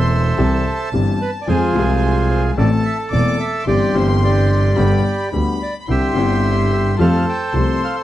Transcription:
Already playing: E1 E2 E3 A3 C4 A4 C5 E5 C6
0.37 C2 C3 E3 G3 C4 G4 A5
0.92 G1 G2 E3 G3 C4 G4
1.22 B4
1.42 D5
1.47 F2 F3 G#3 C4 F4 G#4 C5 G#5
1.73 C2 C3 F3 G#3 C4 G#4
2.30 C5
2.57 A1 A2 E3 A3 C4 A4 D5 A5
2.85 E5
3.12 E1 E2 E3 A3 C4 A4 D5 D6
3.40 E5
3.60 D6
3.66 G1 G2 E3 G3 C4 G4 D5 C6
3.93 G1 G2 E3 G3 C4 G4 C5
4.24 G4 D5
4.76 G1 G2 D3 G3 B3 G4 B5
5.32 D2 D3 G3 B3 G4 B5
5.63 D5
5.81 B5
5.87 C2 C3 D3 G3 C4 E4 G4 E5 C6
6.14 G1 G2 D3 G3 C4
6.18 E4
6.73 E5
6.98 F2 F3 A3 C4 G4 A4 C5 F5 A5
7.29 G5
7.53 C2 C3 F3 A3 C4 G4 C6
7.84 F5

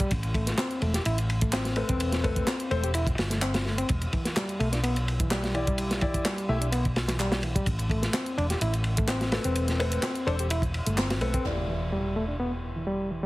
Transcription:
0.00 G3, kick
0.11 A1, kick, closed hi-hat, ride
0.23 closed hi-hat, ride
0.34 A3, kick, ride
0.47 snare, closed hi-hat
0.58 C4, snare, clap, closed hi-hat, ride
0.71 closed hi-hat
0.82 E1 A3, ride
0.94 G4, snare, closed hi-hat
1.05 A1 E4, closed hi-hat, ride
1.18 closed hi-hat, ride
1.30 ride
1.41 A3, kick, closed hi-hat
1.53 C4, snare, clap, closed hi-hat, ride
1.65 snare, closed hi-hat
1.76 A3 C4 A4 B4, ride
1.89 E1 C4, kick, closed hi-hat
2.00 closed hi-hat, ride
2.12 snare, closed hi-hat
2.24 A3 C4 A4 B4, kick, ride
2.36 kick, closed hi-hat
2.47 C4, snare, clap, closed hi-hat, ride
2.60 closed hi-hat
2.71 E1 A3 C4 A4 C5, ride
2.84 G4, closed hi-hat
2.94 E4, closed hi-hat, ride
3.07 kick, closed hi-hat
3.18 G1, snare, ride
3.30 A3, snare, closed hi-hat
3.42 C4, clap, closed hi-hat, ride
3.54 snare, closed hi-hat, ride
3.66 A3, snare
3.78 C4, closed hi-hat, ride
3.89 E1, kick, closed hi-hat, ride
4.01 closed hi-hat, ride
4.13 E3, kick, ride
4.25 snare, closed hi-hat
4.36 G3, snare, clap, closed hi-hat, ride
4.49 closed hi-hat
4.60 B1 A3, ride
4.72 D4, snare, closed hi-hat
4.83 B3, closed hi-hat, ride
4.96 closed hi-hat, ride
5.08 ride
5.20 E3, kick, closed hi-hat
5.31 G3, snare, clap, closed hi-hat, ride
5.44 snare, closed hi-hat
5.54 E3 E4 G4 D5, ride
5.67 G3, kick, closed hi-hat
5.78 closed hi-hat, ride
5.91 snare, closed hi-hat
6.01 E3 E4 G4 D5, kick, ride
6.14 kick, closed hi-hat
6.25 G3, snare, clap, closed hi-hat, ride
6.38 closed hi-hat
6.49 B1 A3 E4 G4 E5
6.61 D4, closed hi-hat
6.72 B3, closed hi-hat, ride
6.85 kick, closed hi-hat
6.96 snare, ride
7.08 E3, snare, closed hi-hat, ride
7.19 G3, clap, closed hi-hat, ride
7.32 snare, closed hi-hat
7.43 E3, ride
7.55 G3, kick, closed hi-hat
7.66 A1, kick, closed hi-hat, ride
7.79 closed hi-hat, ride
7.90 A3, kick, ride
8.03 snare, closed hi-hat
8.14 C4, snare, clap, closed hi-hat, ride
8.26 closed hi-hat
8.38 E1 D4, ride
8.50 G4, snare, closed hi-hat
8.61 A1 E4, closed hi-hat, ride
8.73 closed hi-hat, ride
8.84 ride
8.97 A3, kick, closed hi-hat
9.08 C4, snare, clap, closed hi-hat, ride
9.21 snare, closed hi-hat
9.32 A3 C4 A4 B4, snare, ride
9.44 E1 C4, closed hi-hat
9.56 closed hi-hat, ride
9.68 snare, closed hi-hat
9.79 A3 C4 A4 B4, ride
9.92 closed hi-hat, ride
10.03 C4, snare, clap, closed hi-hat, ride
10.15 closed hi-hat
10.27 E1 C4 D4 A4 C5, ride
10.39 G4, closed hi-hat
10.50 E4, closed hi-hat, ride
10.62 kick, closed hi-hat
10.74 ride
10.87 G1 A3, closed hi-hat
10.98 C4, snare, clap, closed hi-hat, ride
11.10 snare, closed hi-hat, ride
11.21 B1 A3 C4 A4 B4, ride
11.34 C4, kick, closed hi-hat
11.45 E1 E4 G4 D5, impact
11.69 E3
11.92 G3
12.16 A3
12.28 D4
12.40 B3
12.76 E3
12.87 G3
13.11 E3

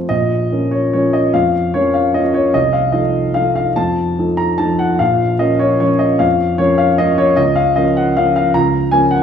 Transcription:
Already playing: F2 A3 C4 C5
0.09 A#1 D#5
0.52 F3 C#4 A#4
0.71 C#5
0.93 F3 C#4 A#4 C#5
1.13 D#5
1.34 F2 F5
1.74 F3 C#4 A#4 C#5
1.94 F5
2.14 F3 C#4 A#4 D#5
2.34 C#5
2.54 C2 D#5
2.73 F5
2.92 F3 D#4 A4 D#5
3.34 F3 D#4 A4 F5
3.55 F5
3.76 F2 A5
4.18 F3 D#4 A4
4.37 A#5
4.58 F3 D#4 A4 A5
4.79 F#5
4.99 A#1 F5
5.39 F3 C#4 A#4 D#5
5.59 C#5
5.80 F3 C#4 A#4 C#5
5.99 D#5
6.19 F2 F5
6.58 F3 C#4 A#4 C#5
6.78 F5
6.98 F3 C#4 A#4 D#5
7.18 C#5
7.36 C#2 D#5
7.56 F5
7.76 F3 C#4 A#4 D#5
7.97 F#5
8.17 F3 C#4 A#4 F5
8.36 F5
8.54 C#2 A#5
8.91 F3 C#4 A#4 G#5
9.11 F#5

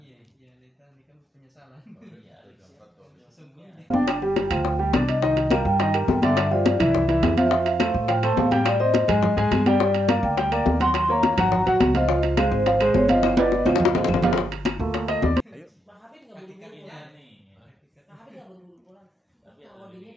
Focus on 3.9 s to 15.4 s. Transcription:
Already playing: G1
3.93 D4 D5 G5, high conga
4.08 high bongo, high conga, high timbale, claves
4.22 G3 G4, high bongo, high conga
4.36 high bongo, high conga, high timbale
4.50 D2 F3 F4, high bongo, high conga, high timbale, claves
4.65 high bongo, high conga
4.79 G3 G4, high conga
4.93 C2 D4 D5, high bongo, low bongo, high conga, high timbale, claves
5.08 D#5, high bongo, high timbale
5.22 D#3 D#4 D#5, high bongo, high conga
5.36 high bongo, high conga, high timbale
5.50 G3 G4 A#4 F5, high bongo, high conga, high timbale, claves
5.65 G2 G5, high bongo, high conga
5.79 D#3 D#4 D#5, high bongo, high conga, high timbale
5.94 G3 G4 A#4, high conga, high timbale, claves
6.08 G2, high bongo, low bongo, high conga
6.22 D3 D4 D5 E5, high bongo, high conga, high timbale
6.37 high bongo, high timbale, claves
6.51 F3 F4 G4 D5, high bongo, high conga
6.66 high bongo, high conga, high timbale
6.79 C2 E3 E4 E5, high bongo, high conga, low conga, high timbale, claves
6.94 high bongo, high conga, low conga
7.08 E3 E4 E5, high conga, high timbale
7.22 F2, high bongo, low bongo, high conga, high timbale, low timbale, claves
7.37 F3 F4 E5 F5, high bongo, high conga, high timbale
7.51 F3 F4 F5, high bongo
7.66 F5, high bongo, high conga, high timbale
7.80 A3 A4 C5, high bongo, high conga, high timbale, claves
7.94 A2, high bongo, high conga
8.08 F3 F4 F5 G5, high bongo, high conga, high timbale
8.23 A3 A4 C5 A5, high conga, high timbale, claves
8.37 A2 F5, high bongo, low bongo, high conga, low timbale
8.51 G3 G4 G5, high bongo, high conga, high timbale
8.66 D5, high bongo, high timbale, claves
8.80 C4 C5 D#5, high bongo, high conga
8.94 high bongo, high conga, high timbale
9.08 G#2 G#3 G#4 G#5, high bongo, high conga, low conga, high timbale, claves
9.23 high bongo, high conga, low conga
9.37 G#2 G#3 G#4 G#5, high conga, high timbale
9.51 G2, high bongo, low bongo, high conga, high timbale, claves
9.66 G3 G4 D5 G5, high bongo, high conga, high timbale
9.80 G3 G4, high bongo, high conga
9.95 high bongo, high conga, high timbale
10.08 A#3 A#4 D5 F5, high bongo, high conga, high timbale, claves
10.23 D2 G5, high bongo, high conga
10.37 G3 G4 G5, high bongo, high conga, high timbale
10.52 A#3 A#4 D5, high conga, high timbale, claves
10.66 D#2, high bongo, low bongo, high conga
10.80 F#3 F#4 F#5 C6, high bongo, high conga, high timbale
10.94 high bongo, high conga, high timbale, claves
11.09 A#3 A#4 C#5 A#5, high bongo, high conga
11.23 high bongo, high conga, high timbale
11.37 G#1 F#3 F#4 F#5, high bongo, high conga, low conga, high timbale, claves
11.52 high bongo, high conga, low conga
11.66 A#1 F#3 F#4 F#5, high conga, high timbale
11.80 C#2, high bongo, low bongo, high conga, high timbale, claves
11.95 F3 F4 D#5 F5, high bongo, high conga, high timbale
12.09 F3 F4 F5, high bongo
12.23 high bongo, high conga, high timbale
12.37 G#3 G#4 C5 F5, high bongo, high conga, high timbale, claves
12.51 G#1 C5, high bongo, high conga
12.66 F3 F4 F5, high bongo, high conga, high timbale
12.80 G#3 G#4 C5, high conga, high timbale, claves
12.94 G1 C#5, high bongo, low bongo, high conga
13.09 F3 F4 D#5 F5, high bongo, high conga, high timbale
13.23 high bongo, high conga, high timbale, claves
13.37 B3 B4 D5, high bongo, high conga, high timbale
13.52 high bongo
13.65 D2 F3 F4 F5, high bongo, high conga, high timbale, claves
13.75 high bongo
13.80 low conga
13.85 high bongo
13.94 G#1 F3 F4 F5, low bongo, low timbale
14.04 low bongo
14.08 G1, low conga, claves
14.14 low bongo
14.22 F3 F4 F5, low conga, low timbale
14.33 low bongo, high conga
14.38 high bongo
14.51 high bongo, high conga, high timbale
14.65 high bongo, high conga, high timbale, claves
14.79 D2 A3 A#3 F4, high bongo, high conga
14.94 high bongo, high conga, high timbale
15.08 D#5, high conga, high timbale, claves
15.22 D#2 D5, high bongo, low bongo, high conga
15.36 C5, high bongo, high conga, high timbale

